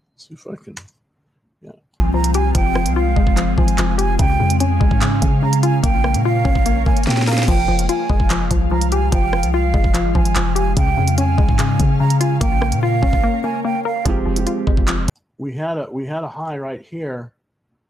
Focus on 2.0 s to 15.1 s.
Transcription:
Already playing: C2 F3 G#3 C4 F4
2.14 F3 A#5
2.24 closed hi-hat
2.34 G4 G#5, closed hi-hat
2.55 F1 F3 G5, kick, closed hi-hat
2.75 F3, cross-stick
2.86 C2, closed hi-hat
2.96 F4 F5
3.16 F1 G#3, kick
3.27 F1, kick
3.36 F3, clap, closed hi-hat
3.47 G#1
3.58 G#1 F3 G#5, kick
3.68 closed hi-hat
3.78 F1 F3, clap, closed hi-hat
3.98 G4 G#5, closed hi-hat
4.19 C#2 C#3 C#4 F5 G5, kick, closed hi-hat
4.40 F2 C#3
4.50 closed hi-hat
4.60 C#4 G#5, closed hi-hat
4.80 C#2 G#3, kick
4.91 G#2, kick
5.01 C#3, clap, closed hi-hat
5.22 C#3, kick, closed hi-hat
5.42 C#3 A#5
5.53 closed hi-hat
5.63 F4 G#5, closed hi-hat
5.83 A#1 A#3 A#4 C#5 G5, kick, closed hi-hat
6.04 A#3, cross-stick
6.14 A#2, closed hi-hat
6.25 F4 F5
6.45 A#1 C#4, kick
6.55 A#1, kick
6.66 A#3, closed hi-hat
6.86 G#1 A#3 G#5, kick
6.97 closed hi-hat
7.03 A#2 A#3 G5, snare, closed hi-hat
7.10 snare, closed hi-hat
7.17 snare
7.22 snare
7.27 A#4 F5, snare, open hi-hat
7.33 snare
7.38 snare
7.43 snare
7.48 F1 F3 G#3 F4 F5 G5, kick, crash
7.68 F1 F3
7.79 closed hi-hat
7.89 F4 G#5, closed hi-hat
8.10 F1 G#3, kick
8.20 F1, kick
8.30 F3, clap, closed hi-hat
8.51 C2 F3, kick, closed hi-hat
8.71 F3 A#5
8.81 closed hi-hat
8.92 G4 G#5, closed hi-hat
9.12 F1 F3 G5, kick, closed hi-hat
9.33 F3, cross-stick
9.43 C2, closed hi-hat
9.53 F4 F5
9.74 F1 G#3, kick
9.84 F1, kick
9.94 F3, clap, closed hi-hat
10.05 G#1
10.15 G#1 F3 G#5, kick
10.25 closed hi-hat
10.36 F1 F3, clap, closed hi-hat
10.55 G4 G#5, closed hi-hat
10.77 C#2 C#3 C#4 F5 G5, kick, closed hi-hat
10.97 F2 C#3
11.08 closed hi-hat
11.18 C#4 G#5, closed hi-hat
11.38 C#2 G#3, kick
11.49 G#2, kick
11.59 C#3, clap, closed hi-hat
11.79 C#3, kick, closed hi-hat
12.00 C#3 A#5
12.10 closed hi-hat
12.21 F4 G#5, closed hi-hat
12.41 A#1 A#3 A#4 C#5 G5, kick, closed hi-hat
12.61 A#3, cross-stick
12.72 A#2, closed hi-hat
12.82 F4 F5
13.02 A#1 C#4, kick
13.13 A#1, kick
13.23 A#3
13.44 A#3 G#5
13.64 A#3 G5
13.85 A#4 F5
14.05 F1 F3 G#3 C4 F4, kick, closed hi-hat
14.09 G4
14.26 F1 F3
14.34 G#3 C4 F4, closed hi-hat
14.38 G4
14.47 F4, closed hi-hat
14.67 F1 G#3, kick
14.77 F1, kick
14.88 F3, clap, closed hi-hat

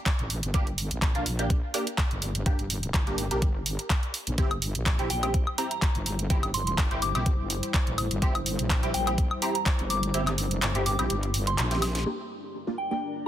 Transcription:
0.06 kick, clap, closed hi-hat
0.19 A1, closed hi-hat
0.30 open hi-hat
0.43 G1, closed hi-hat
0.54 G1 A#3 D4 G4, kick, closed hi-hat
0.67 closed hi-hat
0.78 open hi-hat
0.91 A#1, closed hi-hat
1.02 kick, clap, closed hi-hat
1.15 A#3 D4 F4, closed hi-hat
1.26 A#1, open hi-hat
1.39 A#3 D4 G4, closed hi-hat
1.50 kick, closed hi-hat
1.74 A#3 D4 G4, open hi-hat
1.87 closed hi-hat
1.98 kick, clap, closed hi-hat
2.11 G1, closed hi-hat
2.22 open hi-hat
2.35 closed hi-hat
2.46 G1 A#3 D4 G4, kick, closed hi-hat
2.59 closed hi-hat
2.70 open hi-hat
2.83 closed hi-hat
2.94 G1, kick, clap, closed hi-hat
3.07 A#3 D4 G4, closed hi-hat
3.18 open hi-hat
3.31 A#1 A#3 D4 G4, closed hi-hat
3.42 G1, kick, closed hi-hat
3.66 open hi-hat
3.79 closed hi-hat
3.90 kick, clap, closed hi-hat
4.03 closed hi-hat
4.14 open hi-hat
4.27 A#1, closed hi-hat
4.38 G1 G3 C4 E4 G4 C5, kick, closed hi-hat
4.51 closed hi-hat, high woodblock
4.62 open hi-hat
4.75 A#1, closed hi-hat
4.86 kick, clap, closed hi-hat
4.99 C4 E4 G4, closed hi-hat
5.10 A#1 G5, open hi-hat
5.23 C4 E4 G4 G5, closed hi-hat, high woodblock
5.34 kick, closed hi-hat
5.47 high woodblock
5.58 C4 E4 G4 A#5, open hi-hat
5.71 A#5, closed hi-hat
5.82 kick, clap, closed hi-hat
5.95 G1, closed hi-hat
6.06 open hi-hat
6.19 closed hi-hat
6.30 G1 C4 E4 G4, kick, closed hi-hat
6.43 closed hi-hat, high woodblock
6.54 C6, open hi-hat
6.67 C6, closed hi-hat
6.78 G1, kick, clap, closed hi-hat
6.91 C4 E4 G4, closed hi-hat
7.02 D6, open hi-hat
7.15 A#1 C4 E4 G4 D6, closed hi-hat, high woodblock
7.26 G1, kick, closed hi-hat
7.39 G1
7.50 open hi-hat
7.63 closed hi-hat
7.74 kick, clap, closed hi-hat
7.87 A1, closed hi-hat
7.98 open hi-hat, high woodblock
8.11 G1, closed hi-hat
8.22 G1 C4 E4 G4, kick, closed hi-hat
8.35 closed hi-hat, high woodblock
8.46 open hi-hat
8.59 A#1, closed hi-hat
8.70 kick, clap, closed hi-hat
8.83 C4 E4 G4, closed hi-hat
8.94 A#1 G5, open hi-hat
9.07 C4 E4 G4 G5, closed hi-hat, high woodblock
9.18 kick, closed hi-hat
9.31 high woodblock
9.42 C4 E4 G4 A#5, open hi-hat
9.55 A#5, closed hi-hat
9.66 kick, clap, closed hi-hat
9.79 G1, closed hi-hat
9.90 D6, open hi-hat
10.03 closed hi-hat
10.14 G1 C4 E4 G4, closed hi-hat
10.27 clap, closed hi-hat, high woodblock
10.38 open hi-hat
10.51 closed hi-hat
10.62 G1, clap, closed hi-hat
10.75 C4 E4 G4, closed hi-hat
10.86 D6, open hi-hat
10.99 A#1 C4 E4 G4, closed hi-hat, high woodblock
11.10 G1, closed hi-hat
11.23 closed hi-hat
11.34 open hi-hat
11.47 C6, closed hi-hat
11.58 A#1, clap, closed hi-hat
11.71 C4 E4 G4, snare, closed hi-hat
11.82 snare, open hi-hat, high woodblock
11.95 snare, closed hi-hat
12.06 G3 A#3 D4 G4 A#4
12.53 A#4
12.67 A#3 D4 F4
12.78 G5
12.91 A#3 D4 G4 G5

